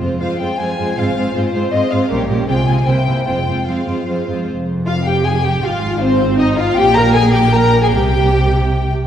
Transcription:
0.01 0.10 F2 soft
0.01 0.19 G#3 soft
0.01 0.20 C4 soft
0.01 0.19 F4 soft
0.01 0.19 C5 soft
0.20 0.29 F2 soft
0.20 0.39 G#3 soft
0.20 0.39 C4 soft
0.20 0.39 F4 soft
0.20 0.39 C5 soft
0.20 0.38 F5 medium
0.40 0.48 F2 soft
0.40 0.58 G#3 soft
0.40 0.58 C4 soft
0.40 0.58 F4 soft
0.40 0.58 C5 soft
0.40 0.59 G5 medium
0.59 0.67 F2 soft
0.59 0.77 G#3 soft
0.59 0.77 C4 soft
0.59 0.77 F4 soft
0.59 0.78 C5 soft
0.59 0.98 G#5 medium
0.78 0.86 F2 soft
0.78 0.96 G#3 soft
0.78 0.96 C4 soft
0.78 0.97 F4 soft
0.78 0.96 C5 soft
0.97 1.15 G#1 soft
0.97 1.06 G#2 soft
0.97 1.15 G#3 soft
0.97 1.15 C4 soft
0.97 1.15 F4 soft
0.97 1.15 C5 soft
0.97 1.36 F5 medium
1.16 1.24 G#2 soft
1.16 1.34 G#3 soft
1.16 1.34 C4 soft
1.16 1.33 F4 soft
1.16 1.33 C5 soft
1.34 1.43 G#2 soft
1.34 1.53 G#3 soft
1.34 1.53 C4 soft
1.34 1.53 F4 soft
1.34 1.53 C5 soft
1.34 1.73 C5 medium
1.54 1.62 G#2 soft
1.54 1.71 G#3 soft
1.54 1.71 C4 soft
1.54 1.71 F4 soft
1.54 1.71 C5 soft
1.72 1.81 G#2 soft
1.72 1.91 G#3 soft
1.72 1.91 C4 soft
1.72 1.90 F4 soft
1.72 1.90 C5 soft
1.72 1.92 D#5 medium
1.91 2.00 G#2 soft
1.91 2.11 G#3 soft
1.91 2.11 C4 soft
1.91 2.10 F4 soft
1.91 2.10 C5 soft
1.91 2.11 F5 medium
2.10 2.29 A#1 medium
2.10 2.19 A#2 medium
2.10 2.29 G3 soft
2.10 2.28 C#4 soft
2.10 2.28 G4 soft
2.10 2.28 A#4 soft
2.29 2.37 A#2 medium
2.29 2.49 G3 soft
2.29 2.49 C#4 soft
2.29 2.48 G4 soft
2.29 2.48 A#4 soft
2.48 2.67 C2 soft
2.48 2.57 C3 soft
2.48 2.67 G#3 soft
2.48 2.67 C4 soft
2.48 2.66 F4 soft
2.48 2.66 G#4 soft
2.48 2.67 G5 medium
2.67 2.76 C3 soft
2.67 2.87 G#3 soft
2.67 2.86 C4 soft
2.67 2.87 F4 soft
2.67 2.87 G#4 soft
2.67 2.87 G#5 medium
2.87 3.06 C2 soft
2.87 2.96 C3 soft
2.87 3.06 A#3 soft
2.87 3.05 C4 soft
2.87 3.06 E4 soft
2.87 3.06 C5 soft
2.87 3.26 G5 medium
3.07 3.16 C3 soft
3.07 3.27 A#3 soft
3.07 3.26 C4 soft
3.07 3.27 E4 soft
3.07 3.26 C5 soft
3.27 3.46 F1 soft
3.27 3.36 F2 soft
3.27 3.47 G#3 soft
3.27 3.47 C4 soft
3.27 3.46 F4 soft
3.27 3.46 C5 soft
3.27 3.67 G5 medium
3.47 3.56 F2 soft
3.47 3.66 G#3 soft
3.47 3.66 C4 soft
3.47 3.66 F4 soft
3.47 3.66 C5 soft
3.67 3.75 F2 soft
3.67 3.87 G#3 soft
3.67 3.87 C4 soft
3.67 3.86 F4 soft
3.67 3.86 C5 soft
3.67 4.28 F5 soft
3.87 3.96 F2 soft
3.87 4.07 G#3 soft
3.87 4.07 C4 soft
3.87 4.07 F4 soft
3.87 4.06 C5 soft
4.07 4.16 F2 soft
4.07 4.27 G#3 soft
4.07 4.27 C4 soft
4.07 4.27 F4 soft
4.07 4.26 C5 soft
4.28 4.36 F2 soft
4.28 4.48 G#3 soft
4.28 4.48 C4 soft
4.28 4.47 F4 soft
4.28 4.47 C5 soft
4.48 5.59 F1 soft
4.48 5.59 F2 soft
4.86 4.94 F4 medium
4.86 5.04 F5 medium
5.05 5.25 G4 medium
5.05 5.25 G5 medium
5.25 5.44 G#4 medium
5.25 5.44 G#5 medium
5.44 5.63 G4 medium
5.44 5.64 G4 medium
5.44 5.63 G5 medium
5.63 6.77 G#1 medium
5.63 6.77 G#2 medium
5.63 6.01 F4 medium
5.63 6.02 F4 medium
5.63 6.01 F5 medium
6.01 6.38 C4 medium
6.01 6.40 C4 medium
6.01 6.38 C5 medium
6.39 6.58 D#4 medium
6.39 6.46 D#5 medium
6.58 6.77 F4 medium
6.58 6.77 F5 medium
6.77 7.91 A#1 medium
6.77 7.91 A#2 medium
6.77 6.96 G4 medium
6.77 6.97 G4 medium
6.77 6.96 G5 loud
6.96 7.15 A#4 medium
6.96 7.15 A#5 loud
7.14 7.34 G#4 medium
7.14 7.33 G#5 medium
7.34 7.53 G4 medium
7.34 7.54 G4 medium
7.34 7.53 G5 medium
7.53 7.82 A#4 medium
7.53 7.83 A#4 medium
7.53 7.83 A#5 medium
7.83 7.93 G#4 medium
7.83 7.93 G#5 medium
7.92 8.92 C2 medium
7.92 8.92 C3 medium
7.92 8.90 G4 medium
7.92 8.92 G4 medium
7.92 8.90 G5 medium

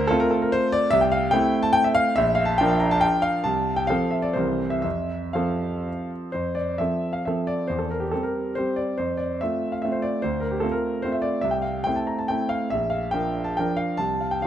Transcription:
0.00 0.11 D2 medium
0.00 0.11 A#4 loud
0.00 0.12 C5 loud
0.07 0.88 A3 medium
0.07 0.88 C4 medium
0.07 0.88 F4 medium
0.07 0.20 A4 loud
0.20 0.31 A#4 loud
0.31 0.42 A4 medium
0.42 0.53 A#4 medium
0.52 0.72 C5 loud
0.72 0.92 D5 loud
0.91 1.32 C2 medium
0.91 1.01 E5 loud
1.01 1.11 G5 medium
1.12 1.33 F5 loud
1.31 2.12 A3 medium
1.31 2.13 C4 medium
1.31 2.13 E4 medium
1.31 1.64 G5 loud
1.63 1.74 A5 loud
1.73 1.84 G5 loud
1.84 1.95 E5 medium
1.95 2.16 F5 loud
2.16 2.59 A#1 medium
2.16 2.37 E5 loud
2.35 2.47 F5 loud
2.45 2.58 A5 medium
2.58 3.43 F3 medium
2.58 3.43 D4 medium
2.58 3.43 A#4 medium
2.58 2.70 G5 loud
2.68 2.81 A5 medium
2.80 2.92 A#5 medium
2.91 3.03 A5 loud
3.01 3.24 G5 loud
3.22 3.45 F5 loud
3.44 3.88 C2 medium
3.44 3.77 A5 loud
3.76 3.89 G5 medium
3.87 4.33 F3 medium
3.87 4.33 C4 medium
3.87 4.33 A4 medium
3.87 4.12 F5 loud
4.11 4.24 E5 medium
4.22 4.36 D5 medium
4.33 4.83 C2 medium
4.33 4.81 E3 soft
4.33 4.81 C4 soft
4.33 4.81 A#4 soft
4.33 4.71 C5 medium
4.70 4.81 E5 medium
4.82 5.34 F2 medium
4.82 5.35 E5 medium
5.33 6.29 F3 medium
5.33 6.30 C4 soft
5.33 6.30 A4 medium
5.33 6.10 F5 medium
6.32 6.78 F2 medium
6.32 6.55 C5 medium
6.55 6.78 D5 medium
6.78 7.21 F3 soft
6.78 7.22 C4 soft
6.78 7.22 A4 soft
6.78 7.13 E5 medium
7.13 7.24 F5 medium
7.25 7.66 F3 soft
7.25 7.66 C4 soft
7.25 7.66 A4 medium
7.25 7.47 E5 medium
7.47 7.69 D5 medium
7.67 8.12 E2 medium
7.67 7.79 C5 medium
7.79 7.90 A4 medium
7.91 8.01 A#4 medium
8.00 8.12 G4 medium
8.11 8.52 G3 soft
8.11 8.53 C4 soft
8.11 8.53 G4 soft
8.11 8.23 A4 medium
8.23 8.56 A#4 medium
8.55 8.94 G3 soft
8.55 8.94 C4 soft
8.55 8.94 G4 soft
8.55 8.76 C5 medium
8.76 8.97 D5 medium
8.98 9.40 F2 medium
8.98 9.18 C5 medium
9.17 9.40 D5 medium
9.41 9.81 A3 soft
9.41 9.81 C4 soft
9.41 9.81 F4 soft
9.41 9.74 E5 medium
9.72 9.83 F5 medium
9.82 10.20 A3 soft
9.82 10.21 C4 soft
9.82 10.21 F4 soft
9.82 9.93 E5 medium
9.92 10.03 C5 medium
10.02 10.23 D5 medium
10.22 10.63 D2 medium
10.22 10.43 C5 medium
10.40 10.52 A#4 medium
10.51 10.63 G4 medium
10.60 11.01 A3 soft
10.60 11.01 C4 soft
10.60 11.01 F4 soft
10.60 10.73 A4 medium
10.71 11.04 A#4 medium
11.02 11.40 A3 soft
11.02 11.40 C4 soft
11.02 11.41 F4 soft
11.02 11.14 C5 medium
11.12 11.24 E5 medium
11.22 11.43 D5 medium
11.41 11.85 C2 medium
11.41 11.53 E5 medium
11.51 11.63 G5 medium
11.62 11.85 F5 medium
11.84 12.26 A3 soft
11.84 12.26 C4 soft
11.84 12.26 E4 soft
11.84 11.96 G5 medium
11.96 12.08 A5 medium
12.07 12.19 A#5 medium
12.19 12.30 A5 medium
12.28 12.67 A3 soft
12.28 12.67 C4 soft
12.28 12.68 E4 soft
12.28 12.50 G5 medium
12.49 12.70 F5 medium
12.70 13.13 A#1 medium
12.70 12.91 E5 medium
12.90 13.12 F5 medium
13.11 13.53 F3 soft
13.11 13.53 D4 soft
13.11 13.53 A#4 medium
13.11 13.45 G5 medium
13.44 13.56 A5 medium
13.57 13.96 F3 soft
13.57 13.96 D4 soft
13.57 13.96 A#4 medium
13.57 13.78 G5 medium
13.77 13.98 F5 medium
13.97 14.42 C2 medium
13.97 14.20 A5 medium
14.21 14.32 F5 medium
14.31 14.43 G5 medium
14.42 14.47 F5 medium

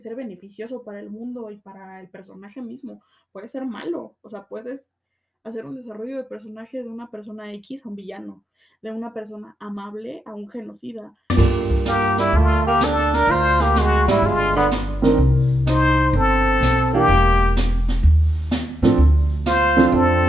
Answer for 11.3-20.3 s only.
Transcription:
11.37 12.29 G2 medium
11.37 12.71 G3 medium
11.37 12.71 A#3 soft
11.37 12.71 F4 soft
11.37 12.71 A4 medium
11.37 brush sweep soft
11.37 kick medium
11.37 snare soft
11.37 crash medium
11.70 kick soft
11.85 12.16 A#3 medium
11.85 12.17 G4 medium
11.85 snare medium
11.85 hi-hat pedal soft
12.18 12.37 G3 medium
12.18 12.38 E4 medium
12.18 snare soft
12.32 13.24 D2 medium
12.32 12.66 A3 medium
12.32 brush sweep soft
12.37 12.66 F4 medium
12.67 12.85 A#3 medium
12.67 12.86 G4 medium
12.80 13.14 D4 medium
12.80 13.16 A4 medium
12.80 snare medium
12.80 hi-hat pedal medium
13.13 13.31 D4 medium
13.13 13.33 A#4 medium
13.13 snare soft
13.27 14.03 D2 medium
13.27 13.62 F4 medium
13.27 brush sweep soft
13.31 13.64 C5 medium
13.60 13.79 A#3 medium
13.60 13.80 G4 medium
13.60 snare soft
13.75 14.07 G#3 medium
13.75 14.09 F#4 medium
13.75 snare medium
13.75 hi-hat pedal soft
14.07 14.22 G#1 medium
14.07 14.25 G3 medium
14.07 14.27 E4 medium
14.07 snare soft
14.22 15.14 G1 medium
14.22 14.55 G#3 medium
14.22 14.57 F4 medium
14.22 brush sweep soft
14.56 14.70 D3 medium
14.56 14.66 B3 medium
14.71 snare medium
14.71 hi-hat pedal medium
15.02 15.16 D#3 medium
15.02 15.16 C4 medium
15.02 15.17 D4 medium
15.02 15.17 A#4 medium
15.02 snare soft
15.18 16.09 C2 medium
15.18 brush sweep soft
15.67 16.17 D#4 medium
15.67 16.18 C5 medium
15.67 snare soft
15.67 hi-hat pedal medium
16.13 16.58 G1 medium
16.13 16.93 C4 medium
16.13 16.95 A4 medium
16.13 brush sweep soft
16.61 17.05 B1 medium
16.61 snare medium
16.61 hi-hat pedal medium
16.93 17.07 E3 medium
16.93 17.07 A#3 medium
16.93 17.52 A#3 medium
16.93 17.08 D4 medium
16.93 17.08 G4 medium
16.93 17.53 G4 medium
17.08 18.00 E1 medium
17.08 brush sweep soft
17.57 snare medium
17.57 hi-hat pedal soft
17.88 snare soft
18.03 18.79 D#2 medium
18.03 brush sweep soft
18.51 snare medium
18.51 hi-hat pedal soft
18.82 18.97 A2 medium
18.82 18.97 F3 medium
18.82 18.97 C4 medium
18.82 18.97 D4 medium
18.82 18.98 A4 medium
18.82 snare soft
18.98 19.89 D2 medium
18.98 brush sweep soft
19.46 19.95 F4 medium
19.46 19.96 C5 medium
19.46 snare medium
19.46 hi-hat pedal medium
19.77 20.29 F3 medium
19.77 20.29 C4 medium
19.77 20.29 D4 medium
19.77 20.29 A4 medium
19.77 snare soft
19.92 20.29 F2 medium
19.92 20.29 C4 medium
19.92 20.29 A4 medium
19.92 brush sweep soft

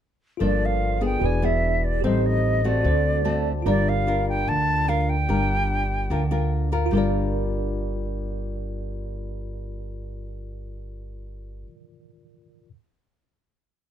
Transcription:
0.37 1.18 G1 medium
0.37 1.20 G2 soft
0.37 0.98 F3 soft
0.37 0.98 A#3 soft
0.37 0.99 D4 medium
0.37 1.19 F4 soft
0.37 1.20 A4 soft
0.41 1.21 A#4 soft
0.41 1.22 D5 soft
0.41 0.67 D5 medium
0.65 1.04 F5 medium
1.01 1.39 B3 soft
1.01 1.39 D4 soft
1.01 1.39 G#4 soft
1.05 1.27 G5 medium
1.20 1.99 E1 medium
1.20 2.01 E3 soft
1.20 2.01 F#4 soft
1.20 2.02 G#4 soft
1.24 2.03 B4 soft
1.24 2.04 D5 soft
1.24 1.46 G#5 medium
1.42 2.00 B3 medium
1.42 2.01 D4 medium
1.42 2.01 G#4 medium
1.42 1.85 E5 medium
1.84 2.04 D5 medium
2.01 2.81 A1 medium
2.01 2.83 A2 soft
2.01 2.61 G3 soft
2.01 2.61 C4 medium
2.01 2.62 D#4 medium
2.01 2.82 G4 soft
2.01 2.83 A4 soft
2.01 2.84 C5 soft
2.05 2.27 C5 medium
2.05 2.85 D#5 soft
2.26 2.68 D#5 medium
2.64 3.22 A3 medium
2.64 3.22 C4 medium
2.64 3.23 F#4 medium
2.64 3.47 D5 medium
2.81 3.62 D2 medium
2.81 3.64 D3 soft
2.81 3.63 F#4 soft
2.81 3.64 A4 soft
2.86 3.65 C5 soft
2.86 3.66 D5 medium
3.25 3.51 A3 soft
3.25 3.51 C4 medium
3.25 3.52 F#4 medium
3.25 3.63 A5 soft
3.62 4.43 G1 medium
3.62 4.45 G3 soft
3.62 3.92 D4 medium
3.62 6.85 F4 soft
3.62 6.87 A#4 soft
3.66 3.92 F4 soft
3.66 3.92 A#4 medium
3.66 3.90 D5 medium
3.66 6.88 D5 medium
3.88 4.28 F5 medium
4.07 4.85 D4 medium
4.07 4.85 F4 medium
4.07 4.86 A#4 medium
4.28 4.50 G5 medium
4.48 5.25 D2 medium
4.48 5.27 D3 soft
4.48 4.90 A5 medium
4.88 5.14 D4 soft
4.88 5.14 F4 soft
4.88 5.15 A#4 medium
4.88 5.10 F5 medium
5.09 6.51 G5 medium
5.28 6.06 G1 medium
5.28 6.08 G3 soft
5.28 5.83 D4 soft
5.28 5.83 F4 medium
5.28 5.84 A#4 medium
6.10 6.87 D2 medium
6.10 6.90 D3 soft
6.10 6.22 D4 soft
6.10 6.23 F4 soft
6.10 6.23 A#4 soft
6.31 6.68 D4 medium
6.31 6.68 F4 medium
6.31 6.69 A#4 medium
6.72 6.92 D4 soft
6.72 6.94 F4 medium
6.72 6.96 A#4 medium
6.86 11.60 F4 medium
6.91 11.63 G1 medium
6.91 11.67 G3 medium
6.91 11.68 D4 medium
6.91 11.64 A#4 soft
6.95 11.69 F4 medium
6.95 11.70 A#4 medium
6.95 11.66 D5 medium

